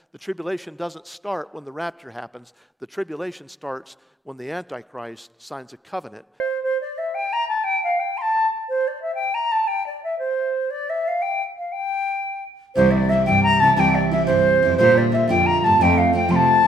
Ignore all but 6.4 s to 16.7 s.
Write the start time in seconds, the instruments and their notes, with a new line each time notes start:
Already playing: flute C5
6.63 flute C5
6.81 flute D5
6.98 flute E5
7.14 flute G5
7.33 flute A#5
7.48 flute A5
7.64 flute G5
7.84 flute F5
7.99 flute G5
8.17 flute C6
8.21 flute A5
8.69 flute C5
8.88 flute D5
9.02 flute E5
9.15 flute G5
9.34 flute A#5
9.52 flute A5
9.67 flute G5
9.86 flute D5
10.04 flute E5
10.19 flute C5
10.70 flute D5
10.90 flute E5
11.08 flute F5
11.22 flute G5
11.58 flute F5
11.72 flute G5
12.75 cello C2, steel-string acoustic guitar C3 E3 G3 C4 E4, flute C5
12.91 flute D5 E5
13.09 steel-string acoustic guitar E3 G3 C4 E4, flute E5
13.26 cello G2, steel-string acoustic guitar C3 E3 G3 C4 E4, flute G5
13.43 flute A#5
13.60 cello C3, steel-string acoustic guitar E3 G3 C4 E4, flute A5
13.76 cello C2, steel-string acoustic guitar C3 E3 G3 C4 E4, flute G5 A5
13.95 flute D5
14.11 steel-string acoustic guitar E3 G3 C4 E4, flute E5
14.26 cello G2, steel-string acoustic guitar C3 E3 G3 C4 E4, flute C5
14.62 cello F2, steel-string acoustic guitar E3 G3 C4 E4
14.77 steel-string acoustic guitar A#2 D3 G3 A#3 F4, cello A#2, flute C5
14.98 flute D5
15.12 steel-string acoustic guitar D3 G3 A#3 F4, flute E5
15.28 cello F2, steel-string acoustic guitar A#2 D3 G3 A#3 F4, flute G5
15.46 flute A#5
15.60 steel-string acoustic guitar D3, flute A5 A#5
15.65 cello G2, steel-string acoustic guitar G3 A#3 F4
15.79 cello F2, steel-string acoustic guitar F3 A3 C4 F4, flute G5 A5
15.98 flute F5
16.13 steel-string acoustic guitar F3 A3 C4 F4, flute G5
16.28 cello C3, steel-string acoustic guitar F3 A3 C4 F4, flute C6
16.36 flute A5
16.63 steel-string acoustic guitar F3 A3, cello F3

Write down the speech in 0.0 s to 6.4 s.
The tribulation doesn't start when the rapture happens. The tribulation starts when the Antichrist signs a covenant